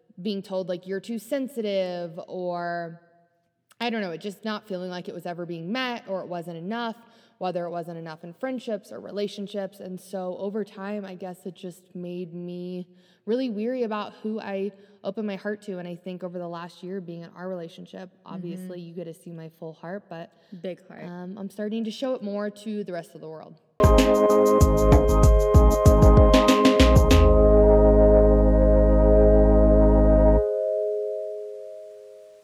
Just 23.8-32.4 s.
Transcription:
Already playing: G#4 C5 D#5 C6
23.83 G#1 G#3 C4 D#4, kick, cross-stick, shaker
23.98 snare, closed hi-hat, shaker
24.15 shaker
24.29 G#3 C4 D#4, shaker
24.46 shaker
24.60 G#1 G#3 C4 D#4, kick, closed hi-hat, shaker
24.77 shaker
24.92 kick, high timbale, shaker
25.08 G#1 G#3 C4 D#4, shaker
25.23 kick, closed hi-hat, shaker
25.40 shaker
25.54 A#1 G#3 C4 D#4, kick, shaker
25.71 shaker
25.85 G#1 G#3 C4 D#4, kick, closed hi-hat, shaker
26.02 kick, shaker
26.17 kick
26.33 G#3 C4 D#4, snare, shaker
26.48 snare, closed hi-hat, shaker
26.65 snare, shaker
26.79 A#1 G#3 C4 D#4, snare, shaker
26.96 kick, shaker
27.10 G#1 G#3 C4 D#4 G#4 C5 D#5, snare, floor tom, shaker

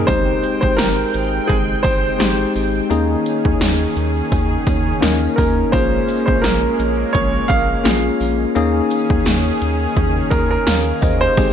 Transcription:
Already playing: A#3 D#4 G#4
0.07 G#1 G#3 C4 D#4 G4 C5 G5, kick, closed hi-hat, tambourine
0.43 closed hi-hat, tambourine
0.61 G#1 C5, kick
0.77 G#1 A#4, snare, closed hi-hat, tambourine
1.14 G#1, closed hi-hat, tambourine
1.47 G#1 G#4, kick, closed hi-hat
1.83 G#1 C5, kick, closed hi-hat, tambourine
2.19 G#1 G#3 C4 D#4 G4, snare, closed hi-hat, tambourine
2.55 G#1, open hi-hat, tambourine
2.90 D#2 D#3 A#3 C#4 D#4 G#4, closed hi-hat, tambourine
3.26 closed hi-hat, tambourine
3.45 D#2, kick
3.61 D#2, snare, closed hi-hat, tambourine
3.96 D#2, closed hi-hat
4.32 D#2, kick, closed hi-hat, tambourine
4.67 D#2, kick, closed hi-hat, tambourine
5.01 D#2 A#3 C#4 D#4 A#4, snare, closed hi-hat, tambourine
5.36 D#2 A#4, kick, open hi-hat, tambourine
5.72 A#1 G#3 A#3 C#4 F4 G#4 C5, kick, closed hi-hat, tambourine
6.08 closed hi-hat, tambourine
6.26 A#1 C5, kick
6.42 A#1 A#4, snare, closed hi-hat, tambourine
6.79 A#1, closed hi-hat, tambourine
7.13 A#1 C#5, kick, closed hi-hat
7.48 A#1 F5, kick, closed hi-hat, tambourine
7.84 A#1 A#3 C#4 F4 G#4, snare, closed hi-hat, tambourine
8.20 A#1, open hi-hat, tambourine
8.55 D#2 D#3 A#3 C#4 D#4 G#4, closed hi-hat, tambourine
8.90 closed hi-hat, tambourine
9.10 D#2, kick
9.25 D#2, snare, closed hi-hat, tambourine
9.62 D#2, closed hi-hat
9.97 D#2, kick, closed hi-hat
10.30 D#2 A#4, kick, closed hi-hat, tambourine
10.51 A#4
10.67 D#2 C#5 F5, snare, closed hi-hat, tambourine
11.01 D#2 C5 D#5, kick, open hi-hat, tambourine
11.21 G4 A#4 C5
11.37 G#1 C3 G#3 C4 D#4 G4 G#4 G5, kick, closed hi-hat, crash, tambourine

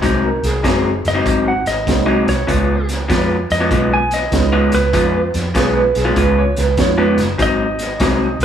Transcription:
Already playing: C5
0.02 C2 G#2 F#3 C4 D#4, kick, snare, closed hi-hat
0.24 A#4
0.43 C2 G#4, snare, closed hi-hat
0.63 F#1 G#2 F#3 C4 D#4, kick, snare, closed hi-hat
1.05 F#1 D#5, snare, closed hi-hat
1.14 G#2 F#3 C4 D#4
1.25 G#1 G#2 F#3 C4 D#4, kick, closed hi-hat
1.48 F#5
1.66 G#1 D#5, snare, closed hi-hat
1.86 C2 G#3 A#3 C4 D#4 F#4, kick, snare, closed hi-hat
2.06 G#2 F#3 C4 D#4
2.27 C2 C#5, snare, closed hi-hat
2.47 C#2 C#3 G#3 B3 F4, kick, closed hi-hat
2.89 snare, closed hi-hat
3.08 F2 C#3 G#3 B3 F4, kick, snare, closed hi-hat
3.50 F2 D#5, snare, closed hi-hat
3.60 C#3 G#3 B3 F4
3.71 B1 C#3 G#3 B3 F4, kick, closed hi-hat
3.94 G#5
4.11 D#5, snare, closed hi-hat
4.31 C#2 G#3 B3 C#4 D#4 F4, kick, snare, closed hi-hat
4.52 C#3 G#3 B3 F4
4.72 C#2 B4, snare, closed hi-hat
4.93 F2 C#3 G#3 B3 F4, kick, snare, closed hi-hat
5.34 F2, snare, closed hi-hat
5.55 B1 C#3 G#3 B3 F4 G#4, kick, snare, closed hi-hat
5.76 B4
5.95 B1 G#4, snare, closed hi-hat
6.05 C#3 G#3 B3 F4
6.16 C#2 C#3 G#3 B3 F4 B4, kick, closed hi-hat
6.38 C#5
6.56 C#2 B4, snare, closed hi-hat
6.77 F2 G#3 B3 C#4 D#4 F4 C#5, kick, snare, closed hi-hat
6.98 C#3 G#3 B3 F4
7.17 F#1, snare, closed hi-hat
7.38 G#1 G#2 F#3 C4 D#4, kick, snare, closed hi-hat
7.42 D#5
7.79 snare, closed hi-hat
8.00 C2 G#2 F#3 C4 D#4, kick, snare, closed hi-hat
8.39 C2, closed hi-hat

